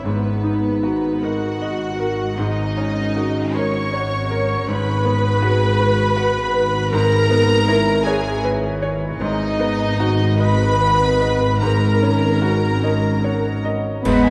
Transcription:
Already playing: B4
0.04 G#1 G#2 B3 B4
0.43 D#4
0.83 F#4 A#5
1.23 F#4 A#4 D#5 F#5
1.62 D#5 F#5
1.99 A#4
2.37 G#2 D#4 D#5
2.77 C#4
3.16 F#4 A#4
3.55 A#4 C#5 C#6
3.94 C#5 F#5
4.30 A#4
4.67 G#1 G#2 B4 B5
5.05 B3
5.42 F#4 G#4
5.80 F#4 B4
6.16 F#4 F#5
6.54 B4
6.92 G#2 A#4 A#5
7.30 B3
7.68 E4 C#5
8.05 G#4 B4 C#5 G#5
8.44 B4 E5
8.82 C#5
9.20 G#1 G#2 D#4 D#5
9.59 B3
9.99 F#4 D#5
10.39 B4 D#5 B5
10.81 B4 F#5
11.21 D#5
11.61 G#2 A#4 A#5
12.02 C#4
12.42 F#4 D#5
12.83 C#5 D#5
13.24 C#5 F#5
13.65 D#5
14.04 G#1 G#2 B3 B4 D#5 F#5 B5, concert bass drum, crash
14.24 G#5

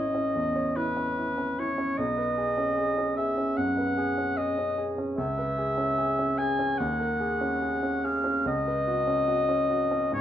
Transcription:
Already playing: A1 C#4 E4 C#5 D#5
0.15 C#4
0.35 E2
0.56 C#5
0.76 E4 B4
0.97 C#4
1.18 E4
1.38 C#4
1.59 E4 C#5
1.78 C#4
1.98 B1 D#5
2.17 B4
2.38 G#4
2.58 C#4
2.77 G#4
2.98 C#4
3.16 G#4 E5
3.37 C#4
3.57 F#2 F#5
3.77 B4
3.98 G#4
4.18 C#4
4.37 G#4 D#5
4.58 C#4
4.78 G#4
4.98 C#4
5.17 C#2 E5
5.38 B4
5.58 G#4
5.78 C#4
5.98 G#4
6.19 C#4
6.38 G#4 G#5
6.59 C#4
6.78 D#2 F#5
7.00 A#4
7.20 G#4
7.41 C#4
7.62 G#4
7.83 C#4
8.04 G#4 F5
8.24 C#4
8.46 C#2 D#5
8.67 B4
8.87 F#4
9.07 C#4
9.28 F#4
9.49 C#4
9.70 F#4
9.91 C#4
10.12 G#2 C#5

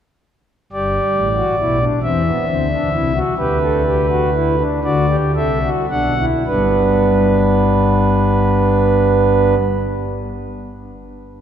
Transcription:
0.73 G1 G2 G4 D5
1.15 A1 A2
1.37 F#4
1.59 B1 B2 E4
1.81 D4
2.02 E2 E3 C4 E5
2.26 B3
2.48 D2 D3 C4
2.70 D4
2.93 C2 C3 E4
3.15 F#4
3.38 D2 D3 G4 B4
3.62 A4
3.86 G4
4.10 F#4
4.34 E4
4.59 D4
4.84 D2 D3 F#4 D5
5.09 G4
5.35 C2 C3 A4 E5
5.63 F#4
5.90 B1 B2 D4 F#5
6.19 E4
6.47 G1 G2 G3 B3 D4 B4

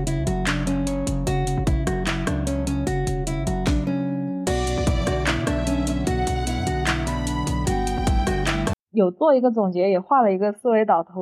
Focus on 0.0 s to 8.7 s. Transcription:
Already playing: F#1 C#5
0.07 C#3 E4, closed hi-hat
0.18 C#2
0.27 F#1 F#3 F#4, closed hi-hat
0.47 C#3 D4, clap, closed hi-hat
0.67 C#3 C#4, closed hi-hat
0.87 C#5, closed hi-hat
1.07 F#1 C#3, closed hi-hat
1.27 F#1 C#3 F#4, closed hi-hat
1.47 C#3, closed hi-hat
1.57 F#1
1.67 C#3 E4, kick, closed hi-hat
1.78 A1
1.87 F#1 F#3 F#4, cross-stick, closed hi-hat
2.07 C#3 E4, clap, closed hi-hat
2.27 C#2 C#3 D4, cross-stick, closed hi-hat
2.47 C#4 C#5, closed hi-hat
2.67 C#3 C#4, closed hi-hat
2.87 F#1 C#3 F#4, closed hi-hat
3.07 E1 C#3, closed hi-hat
3.27 C#3 E4, closed hi-hat
3.38 A1
3.47 F#1 F#3 F#4, closed hi-hat
3.67 D4, kick, snare
3.87 C#4
4.47 B1 B2 D3 F#3 B3 F#4 D5, closed hi-hat, crash
4.67 B2, closed hi-hat
4.78 B1
4.87 B2 E4, kick, closed hi-hat
4.98 F#3
5.07 B1 D3 F#4, cross-stick, closed hi-hat
5.27 B2 E4, clap, closed hi-hat
5.38 B2
5.47 B1 B2 D4 E5, cross-stick, closed hi-hat
5.67 C#4 D4, closed hi-hat
5.87 B2 C#4, closed hi-hat
6.07 B1 B2 F#4 F#5, closed hi-hat
6.27 B1 B2, closed hi-hat
6.47 B2 E4, closed hi-hat
6.58 F#2
6.67 B1 D3 F#4, closed hi-hat
6.87 B2 E4, clap, closed hi-hat
7.07 B2 D4 B5, closed hi-hat
7.27 D4, closed hi-hat
7.47 B1 B2, closed hi-hat
7.67 G1 G2 G3 A3 F#4 G5, closed hi-hat
7.87 G2, closed hi-hat
7.98 G1
8.07 G2 E4, kick, closed hi-hat
8.18 B1
8.27 G1 D3 F#4, cross-stick, closed hi-hat
8.47 G2 E4, clap, closed hi-hat
8.66 D2 G2 D4 A5, cross-stick, closed hi-hat

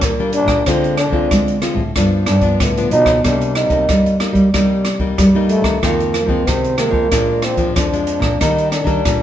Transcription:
Already playing: G3 A#3 D4
0.01 A#2 A#3, kick, cross-stick, closed hi-hat
0.20 G3 A#3 D4
0.33 D4, closed hi-hat
0.45 A#2, kick, cross-stick, closed hi-hat
0.66 D3 G#3 C4 F4, kick, cross-stick, closed hi-hat
0.84 closed hi-hat
0.97 D4, cross-stick, closed hi-hat
1.10 D3 G#3 C4 F4, kick
1.31 D3 G#3, kick, cross-stick, closed hi-hat
1.48 closed hi-hat
1.62 G#3 C4 F4, cross-stick, closed hi-hat
1.74 A2, kick
1.96 G2 F3 B3 D4, kick, cross-stick, closed hi-hat
2.26 G2 D4, cross-stick, closed hi-hat
2.41 F3 B3 D4, kick, closed hi-hat
2.60 A2 D3 B3, kick, cross-stick, closed hi-hat
2.77 F3 B3 D4, closed hi-hat
2.91 B2 D#4, closed hi-hat
3.06 kick, cross-stick, closed hi-hat
3.24 C3 G3 A#3 D4, kick, cross-stick, closed hi-hat
3.41 closed hi-hat
3.55 D#4, cross-stick, closed hi-hat
3.68 C3 G3 A#3 D#4, kick, closed hi-hat
3.89 G2 G3, kick, cross-stick, closed hi-hat
4.06 closed hi-hat
4.20 G3 A#3 D#4, cross-stick, closed hi-hat
4.32 G3, kick, closed hi-hat
4.54 C3 G3 A#3 D#4, kick, cross-stick, closed hi-hat
4.85 cross-stick, closed hi-hat
5.00 G3 A#3 D#4, kick
5.18 G2 G3, kick, cross-stick, closed hi-hat
5.35 G3 A#3 D#4
5.49 A3, closed hi-hat
5.61 D#3, kick, cross-stick, closed hi-hat
5.82 F2 D#3 F3 G#3 A#3 C4, kick, cross-stick, closed hi-hat
6.00 closed hi-hat
6.14 cross-stick, closed hi-hat
6.26 D#3 F3 G#3 C4, kick
6.47 C3 C4, kick, cross-stick, closed hi-hat
6.64 closed hi-hat
6.78 D#3 G#3 A#3 C4, cross-stick, closed hi-hat
6.91 F3, kick
7.11 A#2 F3 G#3 D4, kick, cross-stick, closed hi-hat
7.42 C4, cross-stick, closed hi-hat
7.57 F3 G#3 D4, kick, closed hi-hat
7.76 F2 F3 D4, kick, cross-stick, closed hi-hat
7.93 F3 G#3 D4, closed hi-hat
8.07 closed hi-hat
8.19 A#2, kick, cross-stick, closed hi-hat
8.41 D#3 G3 A#3 D#4, kick, cross-stick, closed hi-hat
8.58 closed hi-hat
8.71 D4, cross-stick, closed hi-hat
8.84 D#3 G3 A#3 D4, kick, closed hi-hat
9.05 A#2, kick, cross-stick, closed hi-hat

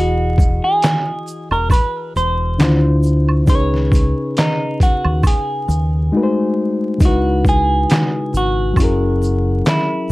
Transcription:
Already playing: E1 E3 E4 F#4 G#4 D#5
0.38 kick, shaker
0.64 G#4
0.82 snare, clap, closed hi-hat, shaker
1.27 shaker
1.51 E1 A#4, high woodblock
1.70 B4, kick, closed hi-hat, high woodblock, shaker
2.16 E1 C5, shaker
2.58 D2 D3 D4 E4 F4, snare, clap, closed hi-hat, shaker
2.63 C5
3.03 shaker
3.06 shaker
3.29 high woodblock
3.43 C#3 C#4, shaker
3.47 C#2 D#4 G#4 C#5, kick, closed hi-hat
3.53 B4
3.74 snare
3.92 kick, closed hi-hat, shaker
3.95 shaker
4.37 D#4, snare, clap, closed hi-hat, shaker
4.80 F#4, kick, closed hi-hat, shaker
5.05 D#2, high woodblock
5.23 G#4, kick, closed hi-hat, high woodblock, shaker
5.68 D#2, shaker
5.70 shaker
6.12 G#3 A3 D#4 F#4
6.17 B4
6.23 C5
6.98 C#2 C#3 G#3 D#4, kick, closed hi-hat, shaker
7.03 E4 F#4 B4
7.45 kick, shaker
7.48 G#4, shaker
7.90 snare, clap, closed hi-hat, shaker
8.34 G#1 F#4, shaker
8.74 F#1 F#3 C#4, kick, high woodblock, shaker
8.79 E4 G#4, closed hi-hat
8.84 A#4
9.22 shaker
9.66 E4, snare, clap, closed hi-hat, shaker

